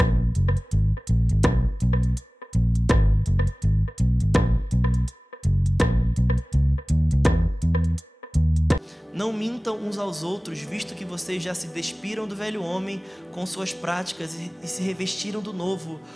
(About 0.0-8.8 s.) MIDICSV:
0, 0, Header, 1, 3, 480
1, 0, Start_track
1, 0, Key_signature, 5, "minor"
1, 0, Tempo, 726392
1, 472, Time_signature, 4, 2, 24, 8
1, 5801, End_track
2, 0, Start_track
2, 0, Title_t, "Fingered electric bass"
2, 0, Program_c, 0, 33
2, 0, Note_on_c, 0, 34, 73
2, 202, Note_off_c, 0, 34, 0
2, 240, Note_on_c, 0, 30, 72
2, 364, Note_off_c, 0, 30, 0
2, 481, Note_on_c, 0, 32, 91
2, 604, Note_off_c, 0, 32, 0
2, 722, Note_on_c, 0, 34, 90
2, 845, Note_off_c, 0, 34, 0
2, 866, Note_on_c, 0, 32, 85
2, 944, Note_off_c, 0, 32, 0
2, 957, Note_on_c, 0, 35, 79
2, 1082, Note_off_c, 0, 35, 0
2, 1203, Note_on_c, 0, 35, 88
2, 1406, Note_off_c, 0, 35, 0
2, 1683, Note_on_c, 0, 34, 88
2, 1887, Note_off_c, 0, 34, 0
2, 1919, Note_on_c, 0, 32, 77
2, 2124, Note_off_c, 0, 32, 0
2, 2162, Note_on_c, 0, 30, 87
2, 2285, Note_off_c, 0, 30, 0
2, 2402, Note_on_c, 0, 32, 91
2, 2525, Note_off_c, 0, 32, 0
2, 2642, Note_on_c, 0, 35, 95
2, 2765, Note_off_c, 0, 35, 0
2, 2788, Note_on_c, 0, 32, 77
2, 2865, Note_off_c, 0, 32, 0
2, 2877, Note_on_c, 0, 34, 84
2, 3002, Note_off_c, 0, 34, 0
2, 3121, Note_on_c, 0, 35, 82
2, 3326, Note_off_c, 0, 35, 0
2, 3600, Note_on_c, 0, 30, 84
2, 3805, Note_off_c, 0, 30, 0
2, 3837, Note_on_c, 0, 34, 77
2, 4043, Note_off_c, 0, 34, 0
2, 4080, Note_on_c, 0, 35, 84
2, 4204, Note_off_c, 0, 35, 0
2, 4320, Note_on_c, 0, 37, 99
2, 4443, Note_off_c, 0, 37, 0
2, 4558, Note_on_c, 0, 39, 98
2, 4683, Note_off_c, 0, 39, 0
2, 4707, Note_on_c, 0, 37, 90
2, 4785, Note_off_c, 0, 37, 0
2, 4796, Note_on_c, 0, 40, 93
2, 4921, Note_off_c, 0, 40, 0
2, 5040, Note_on_c, 0, 40, 79
2, 5244, Note_off_c, 0, 40, 0
2, 5519, Note_on_c, 0, 39, 87
2, 5756, Note_off_c, 0, 39, 0
2, 5756, Note_on_c, 0, 37, 77
2, 5801, Note_off_c, 0, 37, 0
2, 5801, End_track
3, 0, Start_track
3, 0, Title_t, "Drums"
3, 0, Note_on_c, 9, 37, 112
3, 66, Note_off_c, 9, 37, 0
3, 232, Note_on_c, 9, 42, 84
3, 298, Note_off_c, 9, 42, 0
3, 375, Note_on_c, 9, 42, 42
3, 441, Note_off_c, 9, 42, 0
3, 472, Note_on_c, 9, 42, 70
3, 538, Note_off_c, 9, 42, 0
3, 708, Note_on_c, 9, 42, 79
3, 774, Note_off_c, 9, 42, 0
3, 854, Note_on_c, 9, 42, 49
3, 920, Note_off_c, 9, 42, 0
3, 946, Note_on_c, 9, 42, 93
3, 952, Note_on_c, 9, 36, 119
3, 956, Note_on_c, 9, 37, 115
3, 1012, Note_off_c, 9, 42, 0
3, 1018, Note_off_c, 9, 36, 0
3, 1022, Note_off_c, 9, 37, 0
3, 1192, Note_on_c, 9, 42, 80
3, 1258, Note_off_c, 9, 42, 0
3, 1343, Note_on_c, 9, 42, 49
3, 1409, Note_off_c, 9, 42, 0
3, 1434, Note_on_c, 9, 42, 85
3, 1500, Note_off_c, 9, 42, 0
3, 1673, Note_on_c, 9, 42, 67
3, 1739, Note_off_c, 9, 42, 0
3, 1819, Note_on_c, 9, 42, 46
3, 1885, Note_off_c, 9, 42, 0
3, 1911, Note_on_c, 9, 42, 91
3, 1913, Note_on_c, 9, 36, 117
3, 1921, Note_on_c, 9, 37, 120
3, 1977, Note_off_c, 9, 42, 0
3, 1979, Note_off_c, 9, 36, 0
3, 1987, Note_off_c, 9, 37, 0
3, 2153, Note_on_c, 9, 42, 78
3, 2219, Note_off_c, 9, 42, 0
3, 2295, Note_on_c, 9, 42, 46
3, 2361, Note_off_c, 9, 42, 0
3, 2392, Note_on_c, 9, 42, 68
3, 2459, Note_off_c, 9, 42, 0
3, 2630, Note_on_c, 9, 42, 77
3, 2696, Note_off_c, 9, 42, 0
3, 2777, Note_on_c, 9, 42, 49
3, 2843, Note_off_c, 9, 42, 0
3, 2869, Note_on_c, 9, 42, 83
3, 2873, Note_on_c, 9, 36, 119
3, 2880, Note_on_c, 9, 37, 114
3, 2936, Note_off_c, 9, 42, 0
3, 2939, Note_off_c, 9, 36, 0
3, 2946, Note_off_c, 9, 37, 0
3, 3113, Note_on_c, 9, 42, 75
3, 3179, Note_off_c, 9, 42, 0
3, 3264, Note_on_c, 9, 42, 50
3, 3330, Note_off_c, 9, 42, 0
3, 3355, Note_on_c, 9, 42, 82
3, 3421, Note_off_c, 9, 42, 0
3, 3591, Note_on_c, 9, 42, 63
3, 3657, Note_off_c, 9, 42, 0
3, 3740, Note_on_c, 9, 42, 46
3, 3806, Note_off_c, 9, 42, 0
3, 3830, Note_on_c, 9, 42, 93
3, 3832, Note_on_c, 9, 36, 106
3, 3841, Note_on_c, 9, 37, 118
3, 3896, Note_off_c, 9, 42, 0
3, 3898, Note_off_c, 9, 36, 0
3, 3907, Note_off_c, 9, 37, 0
3, 4073, Note_on_c, 9, 42, 80
3, 4139, Note_off_c, 9, 42, 0
3, 4214, Note_on_c, 9, 42, 43
3, 4280, Note_off_c, 9, 42, 0
3, 4313, Note_on_c, 9, 42, 72
3, 4379, Note_off_c, 9, 42, 0
3, 4550, Note_on_c, 9, 42, 85
3, 4616, Note_off_c, 9, 42, 0
3, 4698, Note_on_c, 9, 42, 55
3, 4764, Note_off_c, 9, 42, 0
3, 4789, Note_on_c, 9, 42, 89
3, 4792, Note_on_c, 9, 36, 122
3, 4799, Note_on_c, 9, 37, 122
3, 4855, Note_off_c, 9, 42, 0
3, 4858, Note_off_c, 9, 36, 0
3, 4865, Note_off_c, 9, 37, 0
3, 5034, Note_on_c, 9, 42, 78
3, 5100, Note_off_c, 9, 42, 0
3, 5183, Note_on_c, 9, 42, 48
3, 5249, Note_off_c, 9, 42, 0
3, 5273, Note_on_c, 9, 42, 94
3, 5339, Note_off_c, 9, 42, 0
3, 5512, Note_on_c, 9, 42, 73
3, 5578, Note_off_c, 9, 42, 0
3, 5658, Note_on_c, 9, 42, 47
3, 5724, Note_off_c, 9, 42, 0
3, 5750, Note_on_c, 9, 42, 93
3, 5751, Note_on_c, 9, 36, 118
3, 5761, Note_on_c, 9, 37, 115
3, 5801, Note_off_c, 9, 36, 0
3, 5801, Note_off_c, 9, 37, 0
3, 5801, Note_off_c, 9, 42, 0
3, 5801, End_track
0, 0, End_of_file